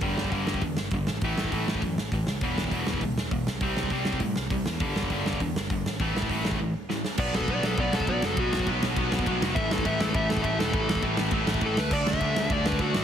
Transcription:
<<
  \new Staff \with { instrumentName = "Lead electric guitar" } { \time 4/4 \key a \lydian \tempo 4 = 202 r1 | r1 | r1 | r1 |
r1 | r1 | d''8 a'8 d''8 a'8 d''8 a'8 d''8 a'8 | fis'4 r2. |
e''8 a'8 e''8 a'8 e''8 a'8 e''8 a'8 | a'4 r2 a'8 b'8 | d''8 e''4. d''8 b'8 fis'4 | }
  \new Staff \with { instrumentName = "Distorted electric guitar" } { \clef bass \time 4/4 \key a \lydian <g, d g>4 <g, d g>4 <g, d>8 r8 <g, d>8 r8 | <a, e a>4 <a, e a>4 <a, e>8 r8 <a, e>8 r8 | <e, b, e>4 <e, b, e>4 <e, b,>8 r8 <e, b,>8 r8 | <c g c'>4 <c g c'>4 <c g>8 r8 <c g>8 r8 |
<g, d g>4 <g, d g>4 <g, d>8 r8 <g, d>8 r8 | <a, e a>4 <a, e a>4 <a, e>8 r8 <a, e>8 r8 | <b, fis b>4 <b, fis b>4 <b, fis b>4 <b, fis b>4 | <b, fis b>4 <b, fis b>4 <b, fis b>4 <b, fis b>4 |
<a, e a>4 <a, e a>4 <a, e a>4 <a, e a>4 | <a, e a>4 <a, e a>4 <a, e a>4 <a, e a>8 r8 | <d a d'>4 <d a d'>4 <d a d'>4 <d a d'>4 | }
  \new Staff \with { instrumentName = "Picked electric bass" } { \clef bass \time 4/4 \key a \lydian g,,8 g,,8 g,,8 g,,8 e,8 g,,8 g,,8 a,,8 | a,,8 a,,8 a,,8 a,,8 fis,8 a,,8 a,,8 cis,8 | e,,8 e,,8 e,,8 e,,8 cis,8 e,,8 e,,8 c,8 | c,8 c,8 c,8 c,8 a,8 c,8 c,8 e,8 |
g,,8 g,,8 g,,8 g,,8 e,8 g,,8 g,,8 a,,8 | a,,8 a,,8 a,,8 a,,8 r2 | b,,8 b,,8 b,,8 b,,8 b,,8 b,,8 b,,8 fis,,8 | b,,8 b,,8 b,,8 b,,8 b,,8 b,,8 b,,8 fis,,8 |
a,,8 a,,8 a,,8 a,,8 a,,8 a,,8 a,,8 e,,8 | a,,8 a,,8 a,,8 a,,8 a,,8 a,,8 a,,8 d,8 | d,8 d,8 d,8 d,8 d,8 d,8 d,8 a,,8 | }
  \new DrumStaff \with { instrumentName = "Drums" } \drummode { \time 4/4 <hho bd>8 sn16 bd16 <hho bd>8 sn16 bd16 <hho bd>8 sn8 <hho bd>8 sn8 | <hho bd>8 sn16 bd16 <hho bd>8 sn16 bd16 <hho bd>8 sn8 <hho bd>8 sn8 | <hho bd>8 sn16 bd16 <hho bd>8 sn16 bd16 <hho bd>8 sn8 <hho bd>8 sn8 | <hho bd>8 sn16 bd16 <hho bd>8 sn16 bd16 <hho bd>8 sn8 <hho bd>8 sn8 |
<hho bd>8 sn16 bd16 <hho bd>8 sn16 bd16 <hho bd>8 sn8 <hho bd>8 sn8 | <hho bd>8 sn16 bd16 <hho bd>8 sn16 bd16 r4 sn8 sn8 | <cymc bd>8 sn16 bd16 <bd cymr>8 sn8 <bd cymr>8 sn16 bd16 <bd cymr>8 sn8 | <bd cymr>8 sn16 bd16 <bd cymr>8 sn8 <bd cymr>8 sn16 bd16 <bd cymr>8 sn8 |
<bd cymr>8 sn16 bd16 <bd cymr>8 sn8 <bd cymr>8 sn16 bd16 <bd cymr>8 sn8 | <bd cymr>8 sn16 bd16 <bd cymr>8 sn8 <bd cymr>8 sn16 bd16 <bd cymr>8 sn8 | <cymc bd>8 sn16 bd16 <bd cymr>8 sn8 <bd cymr>8 sn16 bd16 <bd cymr>8 sn8 | }
>>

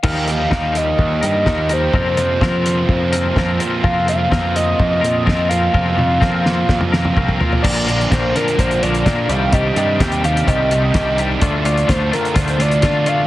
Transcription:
<<
  \new Staff \with { instrumentName = "Analog synth lead" } { \time 4/4 \key f \mixolydian \tempo 4 = 127 f''8 f''4 ees''2 c''8~ | c''2.~ c''8 r8 | f''8 f''4 ees''2 f''8~ | f''2.~ f''8 r8 |
d''8 d''8 c''8 bes'8 c''8 d''4 f''8 | ees''4 g''8 f''8 ees''4. r8 | d''8 d''8 c''8 bes'8 c''8 d''4 f''8 | }
  \new Staff \with { instrumentName = "Clean electric guitar" } { \time 4/4 \key f \mixolydian <ees f g ees' bes'>4 <ees f g ees' bes'>4. <g ees' bes'>8 <f g ees' bes'>8 <g ees' bes'>8 | <f c' f' bes'>4 <f c' f' bes'>4. <c' f' bes'>8 <f c' f' bes'>8 <c' f' bes'>8 | <f c' f' bes'>4 <f c' f' bes'>4. <c' f' bes'>8 <f c' f' bes'>8 <c' f' bes'>8 | <f c' f' bes'>4 <f c' f' bes'>4. <c' f' bes'>8 <f c' f' bes'>8 <c' f' bes'>8 |
<bes, d f bes d' bes'>8 <bes, d f bes d' bes'>8 <bes, d f bes d' bes'>8 <bes, d f bes d' bes'>8 <bes, d f bes d' bes'>8 <bes, d f bes d' bes'>8 <bes, d f bes d' bes'>8 <c ees g d' g'>8 | <c ees g d' g'>8 <c ees g d' g'>8 <c ees g d' g'>8 <c ees g d' g'>8 <c ees g d' g'>8 <c ees g d' g'>8 <c ees g d' g'>8 <c ees g d' g'>8 | <d a d' f'>8 <d a d' f'>8 <d a d' f'>8 <d a d' f'>8 <d a d' f'>8 <d a d' f'>8 <d a d' f'>8 <d a d' f'>8 | }
  \new Staff \with { instrumentName = "Distorted electric guitar" } { \time 4/4 \key f \mixolydian <ees bes ees' g'>8 <bes ees' g'>8 <ees bes ees' g'>4. <bes ees' g'>8 <ees bes ees' g'>8 <bes ees' g'>8 | <f, c f bes c' f'>8 <f bes c' f'>8 <f, c f bes c' f'>4. <f bes c' f'>8 <f bes c' f'>8 <f bes c' f'>8 | <f, c f bes c' f'>8 <f bes c' f'>8 <f, c f bes c' f'>4. <f bes c' f'>8 <f bes c' f'>8 <f bes c' f'>8 | <f, c f bes c' f'>8 <f bes c' f'>8 <f, c f bes c' f'>4. <f bes c' f'>8 <f bes c' f'>8 <f bes c' f'>8 |
<bes, d bes d' f'>8 <bes, d bes d' f'>8 <bes, d bes d' f'>8 <bes, d bes d' f'>8 <bes, d bes d' f'>8 <bes, d bes d' f'>8 <bes, d bes d' f'>8 <c ees g c' g'>8 | <c ees g c' g'>8 <c ees g c' g'>8 <c ees g c' g'>8 <c ees g c' g'>8 <c ees g c' g'>8 <c ees g c' g'>8 <c ees g c' g'>8 <c ees g c' g'>8 | <d a d' f'>8 <d a d' f'>8 <d a d' f'>8 <d a d' f'>8 <d a d' f'>8 <d a d' f'>8 <d a d' f'>8 <d a d' f'>8 | }
  \new Staff \with { instrumentName = "Picked electric bass" } { \clef bass \time 4/4 \key f \mixolydian ees,4 ees,4 ees,8 g,8 ees,4 | f,8 f,8 f,4 f,4 f,8 r8 | f,4 f,4 f,8 bes,8 f,4 | f,8 f,8 f,4 f,4 c,8 r8 |
bes,,4 bes,,8 r8 bes,,8 bes,,8 bes,8 c,8~ | c,8 g,8 ees,4 c,4 c,4 | d,4 d,8 r8 d,8 d,8 d4 | }
  \new DrumStaff \with { instrumentName = "Drums" } \drummode { \time 4/4 <cymc bd>8 hh8 <bd sn>8 hh8 bd8 hh8 <bd sn>8 hh8 | bd8 hh8 <bd sn>8 <hh sn>8 bd8 hh8 <bd sn>8 hh8 | bd8 hh8 <bd sn>8 hh8 bd8 hh8 <bd sn>8 hh8 | bd8 tommh8 <bd sn>8 sn8 <bd sn>16 toml16 sn16 toml16 bd16 bd16 tomfh16 tomfh16 |
<cymc bd>8 hh16 hh16 <hh bd sn>8 <hh sn>16 hh16 <hh bd>16 hh16 hh16 hh16 <hh bd sn>8 hh8 | <hh bd>8 hh8 <hh bd sn>16 hh16 hh16 hh16 <hh bd>8 hh8 <hh bd sn>8 hh8 | <hh bd>8 hh16 hh16 <hh bd sn>8 <hh sn>16 hh16 <hh bd>16 hh16 hh16 hh16 <hh bd sn>8 hh8 | }
>>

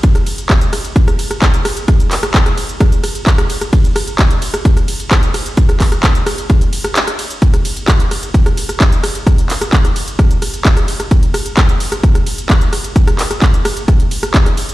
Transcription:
\new DrumStaff \with { instrumentName = "Drums" } \drummode { \time 4/4 \tempo 4 = 130 <hh bd cymr>16 <hh ss>16 <hho cymr>16 hh16 <hc hh bd cymr ss>16 hh16 <hho cymr ss>16 hh16 <hh bd cymr>16 <hh ss>16 <hho cymr>16 <hh ss>16 <hc hh bd cymr>16 hh16 <hho cymr ss>16 hh16 | <hh bd cymr ss>16 hh16 <hc hho cymr>16 <hh ss>16 <hc hh bd cymr>16 <hh ss>16 <hho cymr>16 hh16 <hh bd cymr ss>16 hh16 <hho cymr ss>16 hh16 <hc hh bd cymr>16 <hh ss>16 <hho cymr>16 <hh ss>16 | <hh bd cymr>16 hh16 <hho cymr ss>16 hh16 <hc hh bd cymr ss>16 hh16 <hho cymr>16 <hh ss>16 <hh bd cymr>16 <hh ss>16 <hho cymr>16 hh16 <hc hh bd cymr ss>16 hh16 <hho cymr ss>16 hh16 | <hh bd cymr>16 <hh ss>16 <hc hho bd cymr>16 <hh ss>16 <hc hh bd cymr>16 hh16 <hho cymr ss>16 hh16 <hh bd cymr ss>16 hh16 <hho cymr>16 <hh ss>16 <hc hh cymr>16 <hh ss>16 <hho cymr>16 hh16 |
<hh bd cymr>16 <hh ss>16 <hho cymr>16 hh16 <hc hh bd cymr ss>16 hh16 <hho cymr ss>16 hh16 <hh bd cymr>16 <hh ss>16 <hho cymr>16 <hh ss>16 <hc hh bd cymr>16 hh16 <hho cymr ss>16 hh16 | <hh bd cymr ss>16 hh16 <hc hho cymr>16 <hh ss>16 <hc hh bd>16 <hh ss>16 <hho cymr>16 hh16 <hh bd cymr ss>16 hh16 <hho cymr ss>16 hh16 <hc hh bd cymr>16 <hh ss>16 <hho cymr>16 <hh ss>16 | <hh bd cymr>16 hh16 <hho cymr ss>16 hh16 <hc hh bd cymr ss>16 hh16 <hho cymr>16 <hh ss>16 <hh bd cymr>16 <hh ss>16 <hho cymr>16 hh16 <hc hh bd cymr ss>16 hh16 <hho cymr ss>16 hh16 | <hh bd cymr>16 <hh ss>16 <hc hho cymr>16 <hh ss>16 <hc hh bd cymr>16 hh16 <hho cymr ss>16 hh16 <hh bd cymr ss>16 hh16 <hho cymr>16 <hh ss>16 <hc hh bd cymr>16 <hh ss>16 <hho cymr>16 hh16 | }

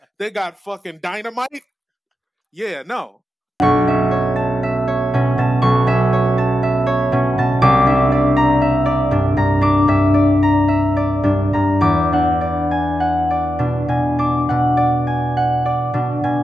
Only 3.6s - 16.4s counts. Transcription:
<<
  \new Staff \with { instrumentName = "Harp" } { \time 4/4 \key a \mixolydian \tempo 4 = 59 << { cis'''1 | \key e \minor d'''1 | d'''1 | } \\ { cis''16 e''16 cis''16 a''16 e''16 cis''16 b,16 a''16 cis'''16 e''16 cis''16 a''16 e''16 cis''16 b,16 a''16 | r16 e''16 d''16 bes''16 e''16 d''16 g,16 bes''16 d'''16 e''16 d''16 bes''16 e''16 d''16 g,16 bes''16 | r16 fis''16 d''16 gis''16 fis''16 d''16 b,16 gis''16 d'''16 fis''16 d''16 gis''16 fis''16 d''16 b,16 gis''16 | } >> }
  \new Staff \with { instrumentName = "Harp" } { \clef bass \time 4/4 \key a \mixolydian b,,16 cis'4~ cis'16 cis'16 b,16 b,,16 cis'4~ cis'16 cis'16 b,16 | \key e \minor c,16 d'4~ d'16 d'16 g,16 d'16 g,4~ g,16 d'16 g,16 | e,16 d'4~ d'16 d'16 b,16 d'16 b,4~ b,16 d'16 b,16 | }
>>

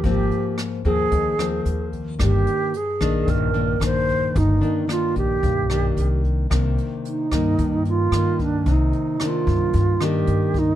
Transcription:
<<
  \new Staff \with { instrumentName = "Alto flute" } { \time 4/4 \key c \minor \tempo 4 = 111 g'4 r8 aes'2 r8 | g'4 aes'4 bes'4 c''4 | ees'4 f'8 g'2 r8 | r4 ees'4. f'4 d'8 |
ees'4 f'4. g'4 ees'8 | }
  \new Staff \with { instrumentName = "Nylon-string guitar" } { \time 4/4 \key c \minor << { <f bes c'>4. <f bes c'>4 <f bes c'>4. | <ees bes d'>4 r8 <ees bes d'>4 <ees bes d'>8 <ees bes d'>4~ | <ees bes d'>8 <ees bes d'>8 <ees bes d'>4. <ees bes d'>4. | <ees bes d'>4. <ees bes>4. <ees bes>4~ |
<ees bes>4 <ees bes d'>4. <ees bes d'>4. | } \\ { aes,2 ees2 | g,2 g,2 | g,2 g,4 r4 | c2 g,2 |
c2 g,2 | } >> }
  \new Staff \with { instrumentName = "Upright bass" } { \clef bass \time 4/4 \key c \minor aes,,8 r4 ees,8 ees,4 ees,4 | g,,8 r4 bes,,8 bes,,4 bes,,4 | g,,8 r4 bes,,8 b,,4 c,4 | c,8 r4 g,8 g,4 g,4 |
c,8 r4 g,8 g,4 g,4 | }
  \new DrumStaff \with { instrumentName = "Drums" } \drummode { \time 4/4 <hh bd>8 hh8 <hh ss>8 <hh bd>8 <hh bd>8 <hh ss>8 hh8 <hh bd>8 | <hh bd ss>8 hh8 hh8 <hh bd ss>8 <hh bd>8 hh8 <hh ss>8 <hh bd>8 | <hh bd>8 hh8 <hh ss>8 <hh bd>8 <hh bd>8 <hh ss>8 hh8 <hh bd>8 | <hh bd ss>8 hh8 hh8 <hh bd ss>8 <hh bd>8 hh8 <hh ss>8 <hh bd>8 |
<hh bd>8 hh8 <hh ss>8 <hh bd>8 <hh bd>8 <hh ss>8 hh8 <hh bd>8 | }
>>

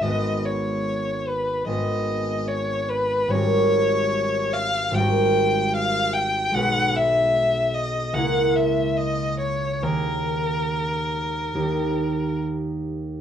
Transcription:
<<
  \new Staff \with { instrumentName = "Violin" } { \time 4/4 \key gis \minor \tempo 4 = 73 dis''8 cis''4 b'8 dis''4 cis''8 b'8 | cis''4. eis''8 g''4 eis''8 g''8 | fis''8 e''4 dis''8 fis''8 e''8 dis''8 cis''8 | ais'2. r4 | }
  \new Staff \with { instrumentName = "Harp" } { \time 4/4 \key gis \minor <gis,, gis b b'>2 <gis,, gis b b'>2 | <gis,, g cis' bes'>2 <gis,, g cis' bes'>2 | <b,, gis dis' b'>2 <cis, ais e' ais'>2 | <dis, ais dis' gis'>2 <dis, ais dis' g'>2 | }
>>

